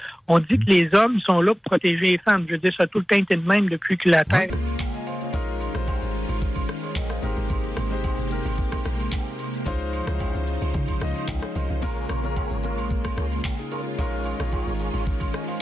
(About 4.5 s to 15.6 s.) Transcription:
Already playing: string machine C#3 G#3 A#3 F4, grand piano G#3 A#3 C#4 F4 A#4
4.52 log drum bass C#2, cross-stick, shaker
4.67 high agogo, shaker
4.80 kick, clap, low woodblock, shaker
4.94 grand piano D#5 G#5, shaker
5.07 grand piano C5 F5, open hi-hat, high agogo, shaker
5.21 grand piano G#4 C#5, shaker
5.33 log drum bass A#1, string machine D#3 G#3 C#4 F4, grand piano G#3 C#4 D#4 F4 A#4, kick, high agogo, shaker
5.47 shaker
5.61 high agogo, shaker
5.74 log drum bass A#1, grand piano G3 C#4 D#4 F4 C5, cross-stick, shaker
5.80 grand piano G#3
5.88 kick, high agogo, low woodblock, shaker
6.02 log drum bass G#1, shaker
6.14 shaker
6.29 log drum bass G#1, high agogo, shaker
6.42 kick, shaker
6.55 kick, high agogo, shaker
6.69 cross-stick, shaker
6.83 grand piano G#4 C#5, high agogo, shaker
6.96 log drum bass A#1, grand piano A#4 D#5, kick, clap, low woodblock, shaker
7.09 grand piano C5 F5, cross-stick, shaker
7.22 log drum bass G#1, string machine C3 A#3 G4, grand piano G#3 C4 D#4 G4 A#4, open hi-hat, high agogo, shaker
7.37 log drum bass G#1, shaker
7.50 log drum bass G#1, kick, high agogo, shaker
7.63 shaker
7.77 log drum bass G#1, cross-stick, high agogo, shaker
7.90 grand piano G#3 C4 D#4 G4 C5, shaker
8.04 kick, high agogo, low woodblock, shaker
8.18 log drum bass G1, shaker
8.30 grand piano G#3 C4 D#4 G4 A#4, shaker
8.45 log drum bass G#1, high agogo, shaker
8.58 kick, shaker
8.72 kick, cross-stick, high agogo, shaker
8.85 log drum bass A#1, cross-stick, shaker
9.00 high agogo, shaker
9.12 kick, clap, low woodblock, shaker
9.26 shaker
9.39 open hi-hat, high agogo, shaker
9.53 shaker
9.65 log drum bass C#2, string machine C#3 F3 D#4 C5, grand piano G#3 C#4 D#4 F4 C5, kick, high agogo, shaker
9.80 shaker
9.93 high agogo, shaker
10.07 log drum bass C#2, grand piano G#3 C#4 D#4 E4 C5, cross-stick, shaker
10.14 grand piano F4
10.20 kick, high agogo, low woodblock, shaker
10.35 log drum bass C#2, shaker
10.47 shaker
10.61 log drum bass C#2, high agogo, shaker
10.74 log drum bass C#3, kick, shaker
10.88 kick, high agogo, shaker
11.01 log drum bass C#2, grand piano G#3 C#4 D#4 F4 D#5, cross-stick, shaker
11.16 high agogo, shaker
11.28 log drum bass C#2, kick, clap, low woodblock, shaker
11.42 grand piano G#4 C#5, cross-stick, shaker
11.55 log drum bass C2, grand piano A#4 D#5, open hi-hat, high agogo, shaker
11.70 log drum bass C2, grand piano C5 F5, shaker
11.82 log drum bass A#1, grand piano G#3 A#3 C#4 F4 A#4, string machine G#3 A#3 F4, tonewheel organ G#4 A#4 C#5, kick, high agogo, shaker
11.96 shaker
12.09 log drum bass A#1, cross-stick, high agogo, shaker
12.23 grand piano G#3 A#3 C#4 F4 A#4, shaker
12.36 kick, high agogo, low woodblock, shaker
12.51 log drum bass G#1, shaker
12.63 grand piano G#3 A#3 C#4 F4 A#4, tonewheel organ G#4 A#4 C#5, shaker
12.78 log drum bass A#1, high agogo, shaker
12.90 kick, shaker
13.04 kick, cross-stick, high agogo, shaker
13.17 log drum bass C#2, tonewheel organ G#4 A#4 C#5, cross-stick, shaker
13.32 high agogo, shaker
13.44 kick, clap, low woodblock, shaker
13.58 grand piano D#4 G#4, shaker
13.71 grand piano F4 A#4, tonewheel organ G#4 A#4 C#5, open hi-hat, high agogo, shaker
13.86 grand piano G#4 C#5, shaker
13.98 log drum bass A#1, string machine D#3 G#3 C#4, grand piano G#3 C#4 D#4 F4 A#4, tonewheel organ F4 G#4 C#5, kick, high agogo, shaker
14.12 shaker
14.26 high agogo, shaker
14.39 log drum bass A#1, grand piano G#3 C#4 D#4 F4 C#5, cross-stick, shaker
14.53 kick, high agogo, low woodblock, shaker
14.67 log drum bass G#1, shaker
14.79 tonewheel organ F4 G#4 C#5, shaker
14.94 log drum bass G#1, high agogo, shaker
15.07 kick, shaker
15.20 kick, high agogo, shaker
15.34 tonewheel organ F4 G#4 C#5, grand piano D#5 G#5, cross-stick, shaker
15.48 grand piano C5 F5, high agogo, shaker

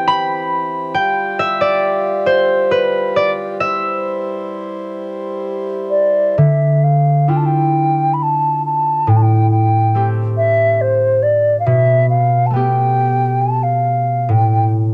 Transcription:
Already playing: harmonium E3 C4 G4, harp G5 A5
0.08 harp B5
0.94 harmonium G3 F4, harp G5
1.39 harp E5
1.61 harp D5
2.26 harp C5
2.71 harp B4
3.16 harp D5
3.60 harmonium E4 C5, harp E5
5.90 flute D5
6.38 harp D3, flute E5
6.84 flute F5
7.28 harp D4 E4 F4, flute G5
7.36 flute A5
7.45 flute G5
8.13 flute B5
8.22 flute A5
8.65 flute A5
9.07 harp A2, flute G5
9.16 flute A5
9.22 flute G5
9.50 flute G5
9.95 harp A3 C4 G4
10.37 flute E5
10.81 flute C5
11.22 flute D5
11.59 flute F5
11.66 harp B2, flute E5
12.09 flute F5
12.46 flute A5
12.51 harp A3 B3, flute G5
12.56 harp G4
13.41 flute A5
13.63 flute F5
14.29 harp A2, flute G5

